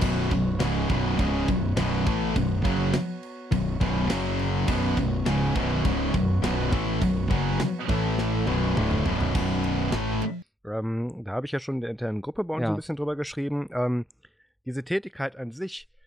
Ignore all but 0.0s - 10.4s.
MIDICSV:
0, 0, Header, 1, 7, 480
1, 0, Start_track
1, 0, Tempo, 583090
1, 17, Time_signature, 4, 2, 24, 8
1, 8580, End_track
2, 0, Start_track
2, 0, Title_t, "Pipe organ"
2, 0, Program_c, 0, 19
2, 19, Note_on_c, 0, 59, 67
2, 19, Note_on_c, 0, 66, 62
2, 22, Note_on_c, 0, 73, 72
2, 3345, Note_off_c, 0, 59, 0
2, 3346, Note_off_c, 0, 73, 0
2, 3378, Note_on_c, 0, 61, 64
2, 3380, Note_on_c, 0, 54, 76
2, 3852, Note_off_c, 0, 61, 0
2, 3853, Note_off_c, 0, 54, 0
2, 3855, Note_on_c, 0, 73, 77
2, 3859, Note_on_c, 0, 59, 74
2, 6465, Note_off_c, 0, 66, 0
2, 6469, Note_off_c, 0, 73, 0
2, 6471, Note_off_c, 0, 59, 0
2, 6502, Note_on_c, 0, 64, 62
2, 6502, Note_on_c, 0, 71, 82
2, 6508, Note_on_c, 0, 57, 76
2, 6975, Note_off_c, 0, 64, 0
2, 6975, Note_off_c, 0, 71, 0
2, 6978, Note_off_c, 0, 57, 0
2, 6979, Note_on_c, 0, 59, 75
2, 6982, Note_on_c, 0, 66, 63
2, 6982, Note_on_c, 0, 73, 80
2, 7691, Note_off_c, 0, 59, 0
2, 7693, Note_off_c, 0, 66, 0
2, 7693, Note_off_c, 0, 73, 0
2, 8580, End_track
3, 0, Start_track
3, 0, Title_t, "Distorted electric guitar"
3, 0, Program_c, 1, 30
3, 16, Note_on_c, 1, 35, 87
3, 21, Note_on_c, 1, 42, 107
3, 24, Note_on_c, 1, 47, 113
3, 247, Note_off_c, 1, 35, 0
3, 252, Note_off_c, 1, 42, 0
3, 253, Note_off_c, 1, 47, 0
3, 257, Note_on_c, 1, 35, 60
3, 265, Note_on_c, 1, 42, 71
3, 449, Note_off_c, 1, 35, 0
3, 453, Note_off_c, 1, 42, 0
3, 498, Note_on_c, 1, 37, 97
3, 508, Note_on_c, 1, 44, 102
3, 511, Note_on_c, 1, 49, 115
3, 729, Note_off_c, 1, 37, 0
3, 732, Note_on_c, 1, 35, 92
3, 735, Note_off_c, 1, 44, 0
3, 737, Note_off_c, 1, 49, 0
3, 741, Note_on_c, 1, 42, 106
3, 748, Note_on_c, 1, 47, 97
3, 967, Note_off_c, 1, 35, 0
3, 972, Note_off_c, 1, 42, 0
3, 975, Note_off_c, 1, 47, 0
3, 977, Note_on_c, 1, 37, 104
3, 981, Note_on_c, 1, 44, 101
3, 986, Note_on_c, 1, 49, 102
3, 1210, Note_off_c, 1, 37, 0
3, 1211, Note_off_c, 1, 44, 0
3, 1214, Note_off_c, 1, 49, 0
3, 1219, Note_on_c, 1, 35, 66
3, 1224, Note_on_c, 1, 42, 81
3, 1410, Note_off_c, 1, 35, 0
3, 1413, Note_off_c, 1, 42, 0
3, 1455, Note_on_c, 1, 35, 109
3, 1460, Note_on_c, 1, 42, 101
3, 1467, Note_on_c, 1, 47, 117
3, 1689, Note_off_c, 1, 35, 0
3, 1691, Note_off_c, 1, 42, 0
3, 1695, Note_off_c, 1, 47, 0
3, 1697, Note_on_c, 1, 45, 85
3, 1705, Note_on_c, 1, 52, 106
3, 1708, Note_on_c, 1, 57, 110
3, 1929, Note_off_c, 1, 45, 0
3, 1934, Note_off_c, 1, 52, 0
3, 1935, Note_off_c, 1, 57, 0
3, 1939, Note_on_c, 1, 35, 75
3, 1943, Note_on_c, 1, 42, 80
3, 2130, Note_off_c, 1, 35, 0
3, 2132, Note_off_c, 1, 42, 0
3, 2174, Note_on_c, 1, 42, 89
3, 2180, Note_on_c, 1, 49, 98
3, 2183, Note_on_c, 1, 54, 96
3, 2408, Note_off_c, 1, 42, 0
3, 2411, Note_off_c, 1, 49, 0
3, 2413, Note_off_c, 1, 54, 0
3, 2900, Note_on_c, 1, 35, 74
3, 2905, Note_on_c, 1, 42, 76
3, 3090, Note_off_c, 1, 35, 0
3, 3093, Note_off_c, 1, 42, 0
3, 3138, Note_on_c, 1, 35, 86
3, 3144, Note_on_c, 1, 42, 88
3, 3148, Note_on_c, 1, 47, 114
3, 3366, Note_off_c, 1, 42, 0
3, 3370, Note_off_c, 1, 35, 0
3, 3375, Note_off_c, 1, 47, 0
3, 3376, Note_on_c, 1, 42, 97
3, 3383, Note_on_c, 1, 49, 107
3, 3386, Note_on_c, 1, 54, 113
3, 3849, Note_off_c, 1, 42, 0
3, 3853, Note_off_c, 1, 49, 0
3, 3854, Note_off_c, 1, 54, 0
3, 3854, Note_on_c, 1, 35, 100
3, 3861, Note_on_c, 1, 42, 115
3, 3868, Note_on_c, 1, 47, 109
3, 4086, Note_off_c, 1, 35, 0
3, 4088, Note_off_c, 1, 42, 0
3, 4095, Note_off_c, 1, 47, 0
3, 4096, Note_on_c, 1, 35, 68
3, 4098, Note_on_c, 1, 42, 74
3, 4288, Note_off_c, 1, 35, 0
3, 4289, Note_off_c, 1, 42, 0
3, 4330, Note_on_c, 1, 37, 96
3, 4338, Note_on_c, 1, 44, 95
3, 4342, Note_on_c, 1, 49, 117
3, 4566, Note_off_c, 1, 37, 0
3, 4570, Note_off_c, 1, 44, 0
3, 4572, Note_off_c, 1, 49, 0
3, 4573, Note_on_c, 1, 35, 104
3, 4577, Note_on_c, 1, 42, 103
3, 4584, Note_on_c, 1, 47, 109
3, 4807, Note_off_c, 1, 35, 0
3, 4809, Note_off_c, 1, 42, 0
3, 4810, Note_on_c, 1, 37, 99
3, 4813, Note_off_c, 1, 47, 0
3, 4814, Note_on_c, 1, 44, 112
3, 4819, Note_on_c, 1, 49, 104
3, 5046, Note_off_c, 1, 37, 0
3, 5048, Note_off_c, 1, 44, 0
3, 5050, Note_off_c, 1, 49, 0
3, 5054, Note_on_c, 1, 35, 73
3, 5060, Note_on_c, 1, 42, 79
3, 5247, Note_off_c, 1, 35, 0
3, 5250, Note_off_c, 1, 42, 0
3, 5299, Note_on_c, 1, 35, 102
3, 5304, Note_on_c, 1, 42, 108
3, 5310, Note_on_c, 1, 47, 109
3, 5531, Note_off_c, 1, 35, 0
3, 5533, Note_off_c, 1, 42, 0
3, 5536, Note_off_c, 1, 47, 0
3, 5539, Note_on_c, 1, 45, 88
3, 5548, Note_on_c, 1, 52, 94
3, 5550, Note_on_c, 1, 57, 99
3, 5770, Note_off_c, 1, 45, 0
3, 5775, Note_off_c, 1, 52, 0
3, 5776, Note_off_c, 1, 57, 0
3, 5786, Note_on_c, 1, 35, 73
3, 5786, Note_on_c, 1, 42, 77
3, 5973, Note_off_c, 1, 35, 0
3, 5973, Note_off_c, 1, 42, 0
3, 6021, Note_on_c, 1, 42, 94
3, 6025, Note_on_c, 1, 49, 97
3, 6032, Note_on_c, 1, 54, 95
3, 6251, Note_off_c, 1, 42, 0
3, 6253, Note_off_c, 1, 49, 0
3, 6257, Note_off_c, 1, 54, 0
3, 6496, Note_on_c, 1, 45, 91
3, 6502, Note_on_c, 1, 52, 101
3, 6505, Note_on_c, 1, 57, 101
3, 6969, Note_off_c, 1, 45, 0
3, 6972, Note_off_c, 1, 52, 0
3, 6974, Note_off_c, 1, 57, 0
3, 6977, Note_on_c, 1, 35, 100
3, 6986, Note_on_c, 1, 42, 107
3, 6988, Note_on_c, 1, 47, 106
3, 7210, Note_off_c, 1, 35, 0
3, 7214, Note_off_c, 1, 42, 0
3, 7215, Note_off_c, 1, 47, 0
3, 7217, Note_on_c, 1, 38, 102
3, 7224, Note_on_c, 1, 45, 110
3, 7229, Note_on_c, 1, 50, 108
3, 7450, Note_off_c, 1, 38, 0
3, 7453, Note_off_c, 1, 45, 0
3, 7455, Note_on_c, 1, 35, 96
3, 7456, Note_off_c, 1, 50, 0
3, 7461, Note_on_c, 1, 42, 104
3, 7468, Note_on_c, 1, 47, 106
3, 7682, Note_off_c, 1, 35, 0
3, 7687, Note_off_c, 1, 42, 0
3, 7691, Note_on_c, 1, 35, 94
3, 7692, Note_off_c, 1, 47, 0
3, 7697, Note_on_c, 1, 42, 94
3, 7702, Note_on_c, 1, 47, 104
3, 8165, Note_off_c, 1, 35, 0
3, 8169, Note_on_c, 1, 45, 83
3, 8171, Note_off_c, 1, 42, 0
3, 8173, Note_off_c, 1, 47, 0
3, 8176, Note_on_c, 1, 52, 95
3, 8181, Note_on_c, 1, 57, 94
3, 8407, Note_off_c, 1, 45, 0
3, 8410, Note_off_c, 1, 52, 0
3, 8413, Note_off_c, 1, 57, 0
3, 8580, End_track
4, 0, Start_track
4, 0, Title_t, "Fingered electric bass"
4, 0, Program_c, 2, 33
4, 19, Note_on_c, 2, 23, 91
4, 241, Note_off_c, 2, 23, 0
4, 259, Note_on_c, 2, 23, 80
4, 481, Note_off_c, 2, 23, 0
4, 502, Note_on_c, 2, 25, 93
4, 723, Note_off_c, 2, 25, 0
4, 739, Note_on_c, 2, 23, 95
4, 961, Note_off_c, 2, 23, 0
4, 980, Note_on_c, 2, 25, 98
4, 1202, Note_off_c, 2, 25, 0
4, 1220, Note_on_c, 2, 23, 87
4, 1442, Note_off_c, 2, 23, 0
4, 1461, Note_on_c, 2, 23, 96
4, 1682, Note_off_c, 2, 23, 0
4, 1702, Note_on_c, 2, 33, 92
4, 1923, Note_off_c, 2, 33, 0
4, 1943, Note_on_c, 2, 23, 82
4, 2163, Note_off_c, 2, 23, 0
4, 2182, Note_on_c, 2, 30, 101
4, 2403, Note_off_c, 2, 30, 0
4, 2900, Note_on_c, 2, 23, 79
4, 3122, Note_off_c, 2, 23, 0
4, 3139, Note_on_c, 2, 23, 105
4, 3361, Note_off_c, 2, 23, 0
4, 3379, Note_on_c, 2, 30, 98
4, 3825, Note_off_c, 2, 30, 0
4, 3853, Note_on_c, 2, 23, 93
4, 4078, Note_off_c, 2, 23, 0
4, 4094, Note_on_c, 2, 23, 84
4, 4318, Note_off_c, 2, 23, 0
4, 4340, Note_on_c, 2, 25, 97
4, 4562, Note_off_c, 2, 25, 0
4, 4574, Note_on_c, 2, 23, 101
4, 4798, Note_off_c, 2, 23, 0
4, 4817, Note_on_c, 2, 25, 101
4, 5040, Note_off_c, 2, 25, 0
4, 5056, Note_on_c, 2, 23, 90
4, 5279, Note_off_c, 2, 23, 0
4, 5294, Note_on_c, 2, 23, 97
4, 5518, Note_off_c, 2, 23, 0
4, 5536, Note_on_c, 2, 33, 99
4, 5759, Note_off_c, 2, 33, 0
4, 5775, Note_on_c, 2, 23, 77
4, 5998, Note_off_c, 2, 23, 0
4, 6017, Note_on_c, 2, 30, 99
4, 6240, Note_off_c, 2, 30, 0
4, 6498, Note_on_c, 2, 33, 104
4, 6944, Note_off_c, 2, 33, 0
4, 6977, Note_on_c, 2, 23, 101
4, 7200, Note_off_c, 2, 23, 0
4, 7223, Note_on_c, 2, 26, 101
4, 7444, Note_off_c, 2, 26, 0
4, 7460, Note_on_c, 2, 23, 91
4, 7682, Note_off_c, 2, 23, 0
4, 7697, Note_on_c, 2, 23, 87
4, 8145, Note_off_c, 2, 23, 0
4, 8179, Note_on_c, 2, 33, 91
4, 8402, Note_off_c, 2, 33, 0
4, 8580, End_track
5, 0, Start_track
5, 0, Title_t, "Muted distorted electric guitar strokes"
5, 8419, Note_on_c, 9, 29, 54
5, 8501, Note_off_c, 9, 29, 0
5, 8580, End_track
6, 0, Start_track
6, 0, Title_t, "Muted fingered electric bass strokes"
6, 8423, Note_on_c, 9, 29, 40
6, 8506, Note_off_c, 9, 29, 0
6, 8580, End_track
7, 0, Start_track
7, 0, Title_t, "Drums"
7, 10, Note_on_c, 9, 49, 125
7, 10, Note_on_c, 9, 57, 95
7, 17, Note_on_c, 9, 36, 115
7, 93, Note_off_c, 9, 49, 0
7, 93, Note_off_c, 9, 57, 0
7, 100, Note_off_c, 9, 36, 0
7, 254, Note_on_c, 9, 57, 59
7, 258, Note_on_c, 9, 36, 86
7, 337, Note_off_c, 9, 57, 0
7, 340, Note_off_c, 9, 36, 0
7, 494, Note_on_c, 9, 57, 87
7, 495, Note_on_c, 9, 38, 110
7, 576, Note_off_c, 9, 57, 0
7, 577, Note_off_c, 9, 38, 0
7, 734, Note_on_c, 9, 57, 57
7, 739, Note_on_c, 9, 36, 107
7, 817, Note_off_c, 9, 57, 0
7, 821, Note_off_c, 9, 36, 0
7, 977, Note_on_c, 9, 57, 73
7, 980, Note_on_c, 9, 36, 107
7, 1060, Note_off_c, 9, 57, 0
7, 1062, Note_off_c, 9, 36, 0
7, 1221, Note_on_c, 9, 36, 100
7, 1221, Note_on_c, 9, 57, 65
7, 1303, Note_off_c, 9, 36, 0
7, 1304, Note_off_c, 9, 57, 0
7, 1456, Note_on_c, 9, 57, 90
7, 1457, Note_on_c, 9, 38, 125
7, 1538, Note_off_c, 9, 57, 0
7, 1539, Note_off_c, 9, 38, 0
7, 1701, Note_on_c, 9, 36, 106
7, 1701, Note_on_c, 9, 57, 61
7, 1783, Note_off_c, 9, 57, 0
7, 1784, Note_off_c, 9, 36, 0
7, 1942, Note_on_c, 9, 36, 94
7, 1942, Note_on_c, 9, 57, 89
7, 2025, Note_off_c, 9, 36, 0
7, 2025, Note_off_c, 9, 57, 0
7, 2181, Note_on_c, 9, 36, 96
7, 2183, Note_on_c, 9, 57, 64
7, 2263, Note_off_c, 9, 36, 0
7, 2266, Note_off_c, 9, 57, 0
7, 2416, Note_on_c, 9, 57, 83
7, 2417, Note_on_c, 9, 38, 118
7, 2498, Note_off_c, 9, 57, 0
7, 2499, Note_off_c, 9, 38, 0
7, 2658, Note_on_c, 9, 57, 69
7, 2740, Note_off_c, 9, 57, 0
7, 2897, Note_on_c, 9, 57, 90
7, 2898, Note_on_c, 9, 36, 98
7, 2979, Note_off_c, 9, 57, 0
7, 2980, Note_off_c, 9, 36, 0
7, 3137, Note_on_c, 9, 57, 68
7, 3138, Note_on_c, 9, 36, 112
7, 3220, Note_off_c, 9, 36, 0
7, 3220, Note_off_c, 9, 57, 0
7, 3373, Note_on_c, 9, 57, 95
7, 3374, Note_on_c, 9, 38, 117
7, 3456, Note_off_c, 9, 38, 0
7, 3456, Note_off_c, 9, 57, 0
7, 3615, Note_on_c, 9, 57, 69
7, 3698, Note_off_c, 9, 57, 0
7, 3850, Note_on_c, 9, 57, 98
7, 3854, Note_on_c, 9, 36, 112
7, 3932, Note_off_c, 9, 57, 0
7, 3936, Note_off_c, 9, 36, 0
7, 4091, Note_on_c, 9, 57, 63
7, 4093, Note_on_c, 9, 36, 88
7, 4173, Note_off_c, 9, 57, 0
7, 4175, Note_off_c, 9, 36, 0
7, 4331, Note_on_c, 9, 57, 80
7, 4332, Note_on_c, 9, 38, 111
7, 4413, Note_off_c, 9, 57, 0
7, 4414, Note_off_c, 9, 38, 0
7, 4573, Note_on_c, 9, 57, 59
7, 4574, Note_on_c, 9, 36, 102
7, 4656, Note_off_c, 9, 57, 0
7, 4657, Note_off_c, 9, 36, 0
7, 4815, Note_on_c, 9, 36, 114
7, 4816, Note_on_c, 9, 57, 78
7, 4898, Note_off_c, 9, 36, 0
7, 4898, Note_off_c, 9, 57, 0
7, 5055, Note_on_c, 9, 36, 99
7, 5056, Note_on_c, 9, 57, 66
7, 5138, Note_off_c, 9, 36, 0
7, 5139, Note_off_c, 9, 57, 0
7, 5299, Note_on_c, 9, 57, 84
7, 5300, Note_on_c, 9, 38, 123
7, 5382, Note_off_c, 9, 38, 0
7, 5382, Note_off_c, 9, 57, 0
7, 5536, Note_on_c, 9, 36, 107
7, 5538, Note_on_c, 9, 57, 59
7, 5618, Note_off_c, 9, 36, 0
7, 5620, Note_off_c, 9, 57, 0
7, 5776, Note_on_c, 9, 36, 93
7, 5776, Note_on_c, 9, 57, 91
7, 5858, Note_off_c, 9, 36, 0
7, 5858, Note_off_c, 9, 57, 0
7, 6014, Note_on_c, 9, 57, 59
7, 6015, Note_on_c, 9, 36, 100
7, 6096, Note_off_c, 9, 57, 0
7, 6097, Note_off_c, 9, 36, 0
7, 6254, Note_on_c, 9, 57, 83
7, 6255, Note_on_c, 9, 38, 107
7, 6336, Note_off_c, 9, 57, 0
7, 6337, Note_off_c, 9, 38, 0
7, 6495, Note_on_c, 9, 57, 64
7, 6496, Note_on_c, 9, 36, 107
7, 6577, Note_off_c, 9, 57, 0
7, 6578, Note_off_c, 9, 36, 0
7, 6735, Note_on_c, 9, 38, 64
7, 6817, Note_off_c, 9, 38, 0
7, 6974, Note_on_c, 9, 48, 79
7, 7056, Note_off_c, 9, 48, 0
7, 7220, Note_on_c, 9, 47, 98
7, 7303, Note_off_c, 9, 47, 0
7, 7335, Note_on_c, 9, 45, 89
7, 7417, Note_off_c, 9, 45, 0
7, 7455, Note_on_c, 9, 43, 108
7, 7537, Note_off_c, 9, 43, 0
7, 7578, Note_on_c, 9, 43, 94
7, 7660, Note_off_c, 9, 43, 0
7, 7695, Note_on_c, 9, 49, 118
7, 7697, Note_on_c, 9, 36, 110
7, 7777, Note_off_c, 9, 49, 0
7, 7780, Note_off_c, 9, 36, 0
7, 7934, Note_on_c, 9, 51, 66
7, 8017, Note_off_c, 9, 51, 0
7, 8168, Note_on_c, 9, 51, 92
7, 8169, Note_on_c, 9, 38, 107
7, 8250, Note_off_c, 9, 51, 0
7, 8251, Note_off_c, 9, 38, 0
7, 8410, Note_on_c, 9, 51, 67
7, 8493, Note_off_c, 9, 51, 0
7, 8580, End_track
0, 0, End_of_file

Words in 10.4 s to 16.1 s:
Ähm, da habe ich ja schon in der internen Gruppe bei uns Ja. ein bisschen drüber geschrieben. Ähm, diese Tätigkeit an sich